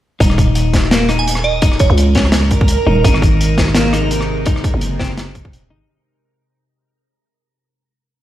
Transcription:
0.20 808-style bass D#1, clean electric guitar D#4, synth texture A#4, kick, closed hi-hat
0.30 cross-stick
0.38 kick, closed hi-hat
0.55 closed hi-hat
0.73 kick, snare, closed hi-hat
0.84 cross-stick
0.91 clean electric guitar A#3, snare, closed hi-hat
1.09 clean electric guitar D#4, cross-stick, closed hi-hat
1.19 synth bell G#5
1.27 closed hi-hat
1.35 cross-stick
1.44 synth bell D#5
1.62 clean electric guitar D#4, kick, closed hi-hat
1.72 cross-stick
1.79 synth bell C#5, kick, closed hi-hat
1.90 808-style bass C#2, synth bell C#5
1.98 closed hi-hat
2.15 clean electric guitar C#4, kick, snare, closed hi-hat
2.25 cross-stick
2.32 snare, closed hi-hat
2.51 kick, closed hi-hat
2.61 kick
2.68 closed hi-hat
2.87 808-style bass D#1, clean electric guitar D#4
3.04 808-style bass G#1, synth drone C3 G#3 D#4, clean electric guitar D#4, kick, closed hi-hat
3.14 cross-stick
3.22 kick, closed hi-hat
3.41 closed hi-hat
3.58 kick, snare, closed hi-hat
3.68 cross-stick
3.75 clean electric guitar A#3, snare, closed hi-hat
3.93 clean electric guitar D#4, cross-stick, closed hi-hat
4.11 closed hi-hat
4.21 cross-stick
4.46 clean electric guitar D#4, kick, closed hi-hat
4.56 cross-stick
4.64 kick, closed hi-hat
4.74 808-style bass F#1
4.81 closed hi-hat
4.99 clean electric guitar C4, kick, snare
5.04 closed hi-hat
5.18 snare, closed hi-hat
5.35 kick, closed hi-hat
5.45 kick
5.53 808-style bass D#1, closed hi-hat
5.70 808-style bass G#1, clean electric guitar D#4

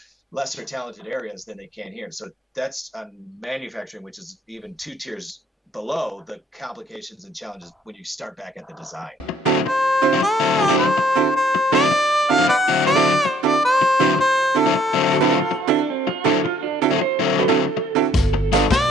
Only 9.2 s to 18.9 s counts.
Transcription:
9.29 muted overdriven electric guitar stroke
9.45 honky-tonk piano D3 C4 E4 F#4 A4, overdriven electric guitar D3 F#3 C4 E4
9.66 harmonica C5, muted overdriven electric guitar stroke
10.02 honky-tonk piano D3 C4 E4 F#4 C5
10.13 overdriven electric guitar D3 F#3 C4 E4
10.22 harmonica A4, muted overdriven electric guitar stroke
10.40 overdriven electric guitar D3 F#3 C4 E4
10.59 honky-tonk piano F#4 A4
10.64 harmonica G4
10.68 overdriven electric guitar D3 F#3 C4 E4, honky-tonk piano D3 C4 E4 F#4 A4
10.78 harmonica C5
10.98 muted overdriven electric guitar stroke
11.15 honky-tonk piano D3 C4 E4 F#4 A4
11.36 harmonica C5
11.55 muted overdriven electric guitar stroke
11.72 honky-tonk piano D3 C4 E4 F#4 A4, overdriven electric guitar D3 F#3 C4 E4, harmonica D5
11.91 muted overdriven electric guitar stroke
12.29 honky-tonk piano D3 C4 E4 F#4 A4, harmonica F5
12.39 overdriven electric guitar D3 F#3 C4 E4
12.49 harmonica B4 D5 F#5, muted overdriven electric guitar stroke
12.68 overdriven electric guitar D3 F#3 C4 E4
12.86 honky-tonk piano F#4 B4, harmonica D5
12.95 honky-tonk piano D3 C4 E4 F#4 A4, overdriven electric guitar D3 F#3 C4 E4
13.25 harmonica C5, muted overdriven electric guitar stroke
13.43 honky-tonk piano D3 C4 E4 F#4 A4, harmonica D5
13.65 harmonica C5
13.81 muted overdriven electric guitar stroke
13.99 honky-tonk piano D3 C4 E4 F#4 B4, overdriven electric guitar D3 F#3 C4 E4
14.19 harmonica C5, muted overdriven electric guitar stroke
14.55 honky-tonk piano D3 C4 E4 F#4 A4
14.59 harmonica A4
14.66 overdriven electric guitar D3 F#3 C4 E4
14.75 muted overdriven electric guitar stroke
14.94 overdriven electric guitar D3 F#3 C4 E4
15.13 honky-tonk piano F#4 A4
15.20 honky-tonk piano D3 C4 E4 F#4 B4, overdriven electric guitar D3 F#3 C4 E4
15.32 electric slide guitar F4
15.51 muted overdriven electric guitar stroke
15.67 honky-tonk piano D3 C4 E4 F#4 A4, electric slide guitar D4
15.90 electric slide guitar C4
16.07 electric slide guitar F4, muted overdriven electric guitar stroke
16.24 honky-tonk piano D3 C4 E4 F#4 A4, overdriven electric guitar D3 F#3 C4 E4, electric slide guitar A4
16.44 electric slide guitar F4, muted overdriven electric guitar stroke
16.63 electric slide guitar D4
16.82 honky-tonk piano D3 C4 E4 F#4 A4, electric slide guitar A4
16.91 overdriven electric guitar D3 F#3 C4 E4
17.00 electric slide guitar C5, muted overdriven electric guitar stroke
17.19 overdriven electric guitar D3 F#3 C4 E4, electric slide guitar A4
17.39 honky-tonk piano F#4 B4, electric slide guitar A4
17.48 honky-tonk piano D3 C4 E4 F#4 A4, overdriven electric guitar D3 F#3 C4 E4
17.77 muted overdriven electric guitar stroke
17.95 honky-tonk piano D3 C4 E4 F#4 A4
18.14 upright bass G1, kick, snare, closed hi-hat
18.34 muted overdriven electric guitar stroke
18.52 overdriven electric guitar G3 B3 F4 A4, honky-tonk piano B3 D4 F4 A4, snare, closed hi-hat
18.70 upright bass B1, harmonica D5, muted overdriven electric guitar stroke, kick, snare, closed hi-hat

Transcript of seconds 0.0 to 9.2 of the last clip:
lesser talented areas than they can here. So that's on manufacturing, which is even two tiers below the complications and challenges when you start back at the design.